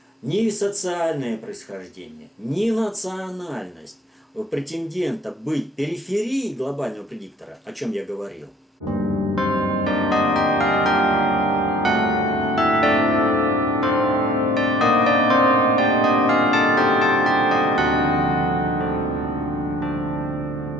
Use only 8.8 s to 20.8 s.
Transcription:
\new Staff \with { instrumentName = "Church bells" } { \time 3/4 \key g \minor \tempo 4 = 60 << { r8 c''8 d''16 ees''16 g''16 f''16 g''4 | fis''8. e''16 d''4 c''8. d''16 | ees''16 d''16 c''8 d''16 ees''16 f''16 a''16 g''16 a''16 g''16 ees''16 | fis''2 r4 | } \\ { g4 <d' bes'>4 <d' bes'>4 | a4 <c' a'>4 <c' a'>4 | bes4 <d' g'>4 <c' ees' a'>4 | d4 <d' a'>4 <d' a'>4 | } >> }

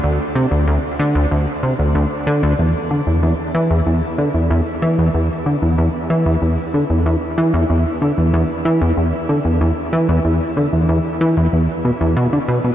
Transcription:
\new Staff \with { instrumentName = "Analog synth bass" } { \clef bass \time 4/4 \key c \lydian \tempo 4 = 94 d,16 r16 c16 d,16 d,16 r16 d16 d,16 d,16 r16 c16 d,16 d,16 r16 d16 d,16 | e,16 r16 d16 e,16 e,16 r16 e16 e,16 e,16 r16 d16 e,16 e,16 r16 e16 e,16 | e,16 r16 d16 e,16 e,16 r16 e16 e,16 e,16 r16 d16 e,16 e,16 r16 e16 e,16 | e,16 r16 d16 e,16 e,16 r16 e16 e,16 e,16 r16 d16 e,16 e,16 r16 e16 e,16 |
e,16 r16 d16 e,16 e,16 r16 e16 e,16 e,16 r16 b,16 e,16 b,16 d16 b,16 b,16 | }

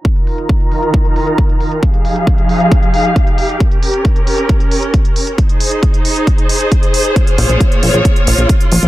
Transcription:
<<
  \new Staff \with { instrumentName = "String section" } { \time 4/4 \key ees \mixolydian \tempo 4 = 135 << { <ees ees' f' bes''>1 | <f ees' g' f''>1 | <des' bes'>1 | <ees' c''>1 |
<bes f' des''>1 | } \\ { bes'1 | aes'1 | r1 | aes'1~ |
aes'1 | } >> }
  \new Staff \with { instrumentName = "Analog synth bass" } { \clef bass \time 4/4 \key ees \mixolydian r1 | r1 | r1 | r1 |
r8 bes,,16 bes,,16 r8 bes,,16 bes,,16 r8 bes,,16 bes,,16 r8 bes,,16 bes,,16 | }
  \new DrumStaff \with { instrumentName = "Drums" } \drummode { \time 4/4 bd16 hh16 hho16 hh16 <hh bd>16 hh16 hho16 hh16 <hh bd>16 hh16 hho16 hh16 <hh bd>16 hh16 hho16 hh16 | <hh bd>16 hh16 hho16 hh16 <hh bd>16 hh16 hho16 hh16 <hh bd>16 hh16 hho16 hh16 <hh bd>16 hh16 hho16 hh16 | <hh bd>16 hh16 hho16 hh16 <hh bd>16 hh16 hho16 hh16 <hh bd>16 hh16 hho16 hh16 <hh bd>16 hh16 hho16 hh16 | <hh bd>16 hh16 hho16 hh16 <hh bd>16 hh16 hho16 hh16 <hh bd>16 hh16 hho16 hh16 <hh bd>16 hh16 hho16 hh16 |
<hh bd>16 hh16 hho16 hh16 <hh bd>16 hh16 hho16 hh16 <hh bd>16 hh16 hho16 hh16 <hh bd>16 hh16 hho16 hh16 | }
>>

